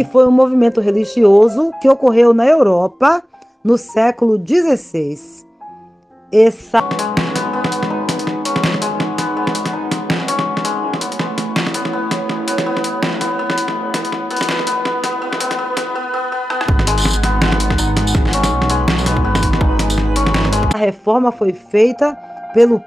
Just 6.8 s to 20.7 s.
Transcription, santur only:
Already playing: G#3 B3 C#4 D#4
6.99 G#3
7.35 B3
7.53 B3
7.90 D#4
8.45 C#4
8.81 G#3
9.18 B3
9.37 B3
9.73 D#4
10.28 C#4
10.64 G#3
11.01 B3
11.19 B3
11.75 B3
11.93 B3
12.48 B3
12.66 B3
13.21 B3
13.39 B3
13.94 B3
14.31 B3
14.67 B3
15.04 B3
15.22 B3
15.40 B3
15.59 B3
15.77 B3
15.95 B3
16.14 B3
16.32 B3
16.50 B3
16.87 G#3
17.24 B3
17.42 B3
17.79 D#4
18.34 C#4
18.70 G#3
19.07 B3
19.24 B3
19.61 D#4
20.16 C#4
20.52 G#3

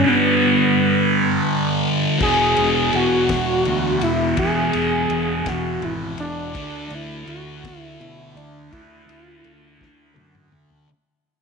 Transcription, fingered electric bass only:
2.20 E1
2.58 E1
2.94 E1
3.66 D2
4.02 E1
4.38 E1
4.74 E1
5.10 E1
5.46 E1
5.82 G#1
6.19 E1
6.55 D2
6.91 D2
7.27 D2
8.00 B2
8.35 D2
8.72 D2
9.09 D2
9.45 D2
9.81 D2
10.17 F#2
10.53 D2

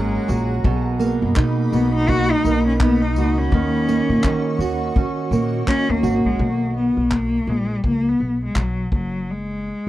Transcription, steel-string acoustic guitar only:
Already playing: F#2 A#3 C#4 F#4
0.28 F#4
0.64 B2
0.99 A#3
1.36 D#4
1.73 F#4
2.09 D#4
2.46 A#3
2.82 D#4
3.18 F#4
3.54 D#3
3.88 A#3
4.25 C#4
4.61 F#4
4.96 C#4
5.33 A#3
5.67 C#4
6.03 F#4

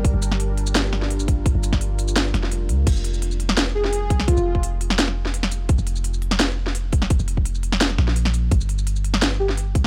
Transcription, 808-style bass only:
Already playing: G1
0.14 G1
1.55 G1
2.34 F1
2.69 C#2
2.87 F1
4.10 C2
4.37 F1
5.79 F1
7.20 F1
7.99 A#1
8.52 G1
9.75 C#2

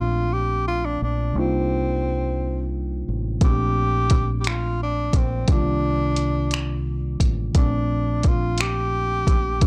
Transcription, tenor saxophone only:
0.00 F4
0.33 G4
0.68 F4
0.85 D4
1.03 D4
1.38 C4
3.44 G4
4.40 G4
4.48 F4
4.83 D4
5.17 C4
5.51 D4
7.57 D4
8.27 F4
8.61 G4

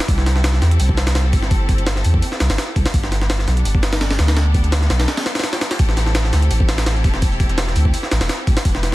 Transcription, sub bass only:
0.08 C2
0.62 E2
0.80 C2
1.33 G1
2.05 E2
2.40 C2
2.50 G1
2.76 C2
2.94 G1
3.47 B1
3.65 G1
4.19 D2
4.90 B1
5.79 A1
6.33 D2
6.51 A1
7.04 E1
7.76 D2
8.12 A1
8.21 E1
8.47 A1
8.65 E1

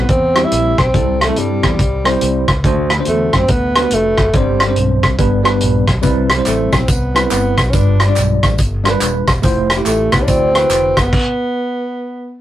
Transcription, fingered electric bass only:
0.09 E2
0.52 A#1
0.78 B1
0.94 C2
1.37 G2
1.64 E2
1.79 C2
2.22 C2
2.49 C#2
2.65 D2
3.08 E2
3.34 F#2
3.49 D2
3.92 F1
4.18 F#1
4.34 G1
4.77 B1
5.03 C2
5.19 G1
5.62 A#1
5.88 B1
6.03 C2
6.46 A1
6.73 B1
6.89 C2
7.32 G1
7.58 B1
7.73 G1
8.17 B1
8.43 A1
8.59 G1
9.02 D#1
9.28 E1
9.44 F1
9.86 A1
10.13 C2
10.28 D2
10.70 F1
10.97 F#1

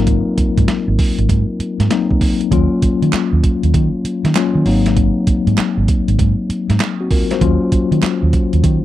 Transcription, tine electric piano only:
Already playing: F#3 A#3 C4 D#4 F4 A#4
1.90 F#3 A#3 C4 D#4
2.51 F#3 A#3 C#4 F4
4.35 F#3 A#3 C#4 F4
4.66 F#3 A#3 C4 D#4
7.01 C4 F#4
7.11 F4 A#4
7.31 F#4 C5
7.41 F#3 A#3 C#4 F4

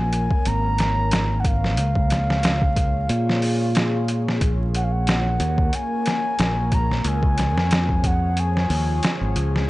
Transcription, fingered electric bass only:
Already playing: A#1
0.46 G#1
1.78 C#2
3.10 A#2
4.41 A#1
5.40 D#2
6.39 A#1
7.05 C#2
7.56 F2
8.70 D#2
9.21 G#1
9.36 C#2

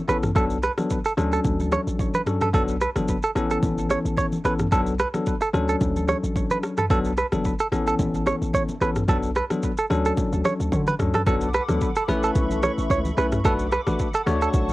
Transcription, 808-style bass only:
0.09 A1
0.36 B1
1.18 D2
1.45 D2
1.87 A1
2.54 B1
2.96 F#1
3.36 A1
3.63 A1
4.05 A1
4.45 A1
4.72 B1
5.54 D2
5.81 D2
6.24 A1
6.90 B1
7.33 F#1
7.72 A1
7.99 A1
8.42 A1
8.81 A1
9.08 B1
9.90 D2
10.33 D2
10.60 D2
10.72 D3
10.99 D2
11.27 B1
11.69 D2
12.09 A1
12.36 B1
12.78 A1
12.90 C#2
13.18 B1
13.45 B1
13.87 A1
14.27 D2
14.54 B1

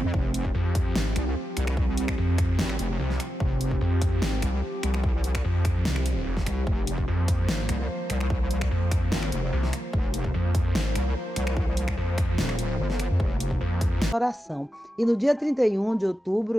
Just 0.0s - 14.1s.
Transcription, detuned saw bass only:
0.55 F2
0.95 G#1
2.18 F2
2.99 C2
3.81 F2
4.22 G#1
5.44 F2
5.85 C2
6.26 F1
7.08 F2
7.48 G#1
8.71 F2
9.53 C2
10.34 F2
10.75 G#1
11.97 F2
13.61 F2
14.02 G#1

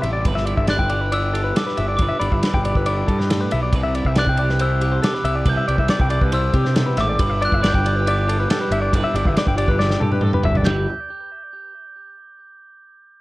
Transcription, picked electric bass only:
0.03 A1
0.25 G1
0.57 G1
0.79 G1
1.78 G1
1.99 G1
2.21 G1
2.32 G1
2.54 G1
2.75 G1
3.08 G2
3.53 B1
3.73 C2
4.05 C2
4.27 C2
5.24 C2
5.46 C2
5.69 C2
5.79 C2
6.00 C2
6.21 C2
6.54 C3
6.97 G#1
7.20 G1
7.53 G1
7.75 G1
8.71 G1
8.93 G1
9.14 G1
9.26 G1
9.47 G1
9.69 G1
10.02 G2
10.45 G1
10.65 G1

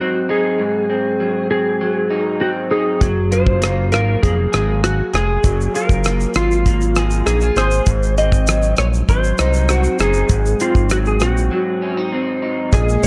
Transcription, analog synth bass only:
3.02 F#1
3.93 G#1
4.23 F1
4.54 G#1
5.14 F1
5.44 F#1
5.90 F#1
6.36 G#1
7.27 A#1
7.56 G#1
7.87 G#1
8.78 A#1
9.09 G#1
9.40 C2
10.00 F#1
10.30 G#1
10.75 G#1
11.21 A#1
12.73 A#1
13.03 A#1

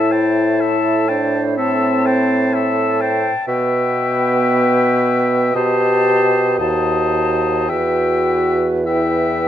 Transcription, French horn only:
Already playing: E4
1.10 D4
1.58 C4
3.48 B3
5.55 G4
6.60 F#4
7.71 F#4
8.86 E4

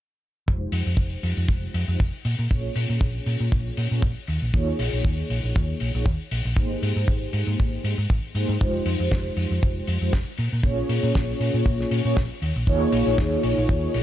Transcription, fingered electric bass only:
0.48 F1
0.72 F2
0.86 F2
0.97 F1
1.23 F2
1.37 F2
1.48 F1
1.74 F2
1.88 F2
2.00 F1
2.25 A#2
2.39 A#2
2.51 A#1
2.76 A#2
2.89 A#2
3.01 A#1
3.26 A#2
3.40 A#2
3.52 A#1
3.77 A#2
3.91 A#2
4.02 A#1
4.28 D#2
4.42 A#1
4.54 D#2
4.79 A#1
4.93 A#1
5.05 D#2
5.30 A#1
5.44 A#1
5.56 D#2
5.81 A#1
5.95 A#1
6.31 A#1
6.45 A#1
6.57 G#1
6.82 G#2
6.96 G#2
7.08 G#1
7.33 G#2
7.47 G#2
7.60 G#1
7.84 G#2
7.98 G#2
8.10 G#1
8.35 G#2
8.49 G#2
8.61 F1
8.86 F2
9.00 F2
9.11 F1
9.36 F2
9.51 F2
9.63 F1
9.88 F2
10.01 F2
10.13 F1
10.39 A#2
10.53 A#2
10.63 A#1
10.89 A#2
11.03 A#2
11.15 A#1
11.40 A#2
11.54 A#2
11.66 A#1
11.91 A#2
12.05 A#2
12.17 A#1
12.42 D#2
12.56 A#1
12.67 D#2
12.92 A#1
13.06 A#1
13.44 A#1
13.57 A#1
13.69 D#2
13.94 A#1

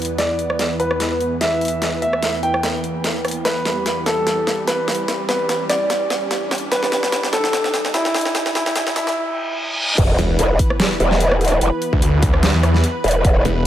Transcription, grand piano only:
Already playing: D5
0.18 D5
0.80 B4
1.41 E5
2.02 E5
2.43 G5
3.45 B4
4.06 A4
4.67 B4
5.29 B4
5.69 D5
6.72 B4
7.33 A4
7.94 E4
8.55 E4
8.96 E4

